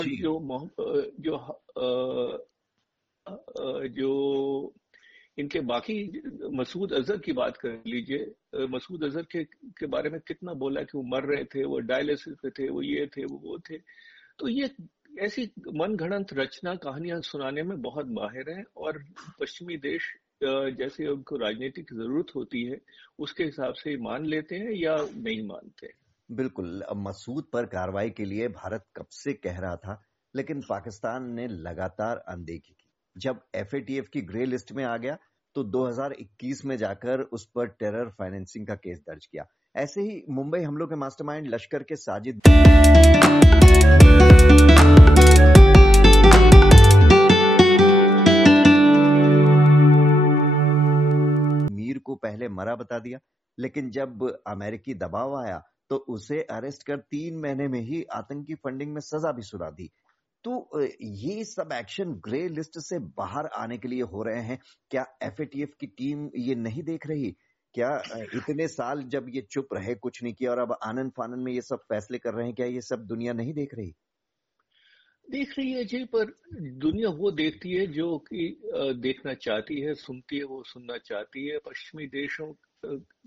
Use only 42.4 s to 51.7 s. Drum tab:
HH |x-----------------------x-----------x-----------x-----------x-----------x---x---x---x-----------|x-----------------------x-----------x-----------x-----------------------x--x--x--x--x-----------|x-----------------------x-----------x-----------x-----------x-----------x---x---x---x-----------|------------------------------------------------------------------------------------------------|
CP |------------------------------------------------x-----------------------------------------------|------------------------------------------------x-----------------------------------------------|------------------------------------------------x-----------------------------------------------|------------------------------------------------------------------------------------------------|
SD |------------------------------------------------------------------r-----------------------------|------------------------------------------------------------------r-----------------------------|------------------------------------------------------------------r-----------------------------|------------------------------------------------------------------------------------------------|
BD |o-----------o-----------------------------------------------o-----------o-----------------------|o-----------------o-----------------------------------------o-----------------------------------|o-----------o-----------------------------------------------o-----------o-----------------------|------------------------------------------------------------------------------------------------|

HH |------------------------------------------------------------------------------------------------|------------------------------------------------------------------------------------------------|
CP |------------------------------------------------------------------------------------------------|------------------------------------------------------------------------------------------------|
SD |------------------------------------------------------------------------------------------------|------------------------------------------------------------------------------------------------|
BD |------------------------------------------------------------------------------------------------|------------------------------------------------------------------------------------------------|